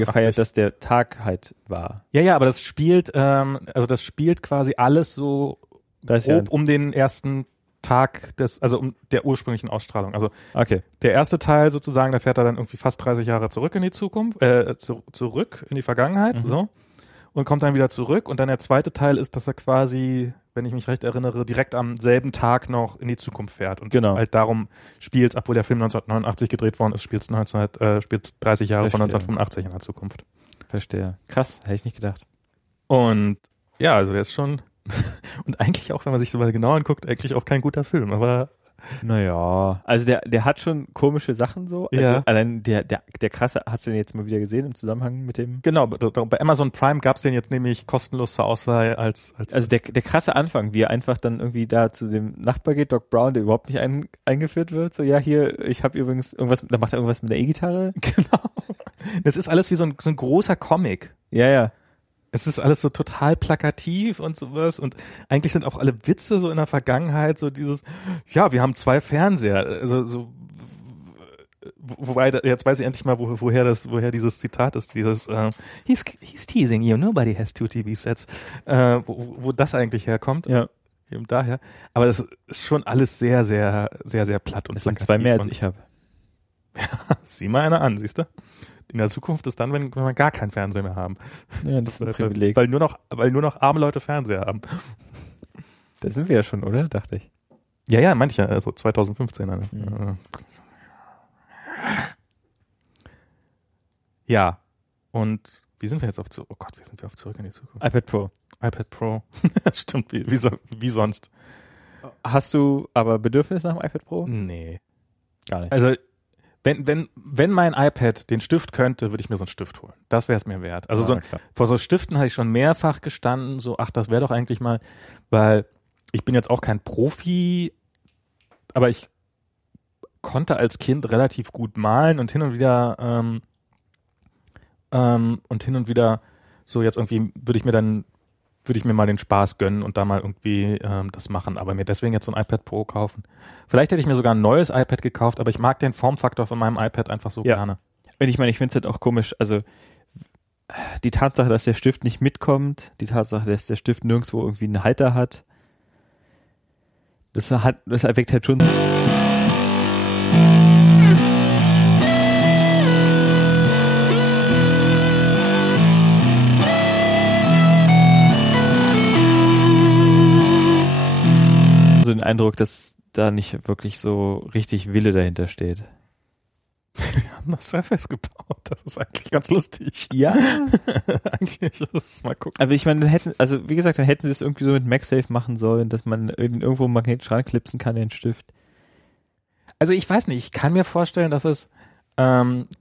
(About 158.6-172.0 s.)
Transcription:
<<
  \new Staff \with { instrumentName = "Lead electric guitar" } { \time 4/4 \key b \minor \tempo 4 = 71 b'2. r4 | e''4 b'8 b'4 b'4.~ | b'8 r4 e''4. fis''8 d''16 b'16~ | b'16 a'16 e'2 r4. | }
  \new Staff \with { instrumentName = "Distorted electric guitar" } { \clef bass \time 4/4 \key b \minor <g, d g>8 <cis, gis, cis>8 <g, d g>4 <a, e a>4 <b, fis b>8 <a, e a>8 | <b,, fis, b,>8 <e, b, e>4. <fis, cis fis>4 <e, b, e>4 | <g, d g>8 <a, e a>8 <b,, fis, b,>8 <cis, gis, cis>4 <e, b, e>4 <d, a, d>8 | <b,, fis, b,>8 <e, b, e>4. <fis, cis fis>4 <e, b, e>4 | }
>>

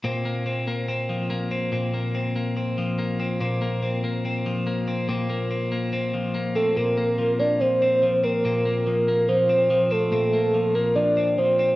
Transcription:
<<
  \new Staff \with { instrumentName = "Soft synth lead" } { \time 4/4 \key c \dorian \tempo 4 = 143 r1 | r1 | r1 | r2. r8 a'8 |
bes'4. d''8 c''4. bes'8~ | bes'4 bes'4 c''4. a'8~ | a'4. bes'8 d''4 c''4 | }
  \new Staff \with { instrumentName = "Clean electric guitar" } { \time 4/4 \key c \dorian <bes, c'>8 bes8 c'8 bes8 c'8 f8 bes8 c'8 | <bes, c'>8 bes8 c'8 bes8 c'8 f8 bes8 c'8 | <bes, c'>8 bes8 c'8 bes8 c'8 f8 bes8 c'8 | <bes, c'>8 bes8 c'8 bes8 c'8 f8 bes8 c'8 |
<bes, c'>8 bes8 f8 bes8 f8 c'8 f8 c'8 | <bes, c'>8 bes8 f8 bes8 f8 c'8 f8 c'8 | <bes, c'>8 bes8 f8 bes8 f8 c'8 f8 c'8 | }
>>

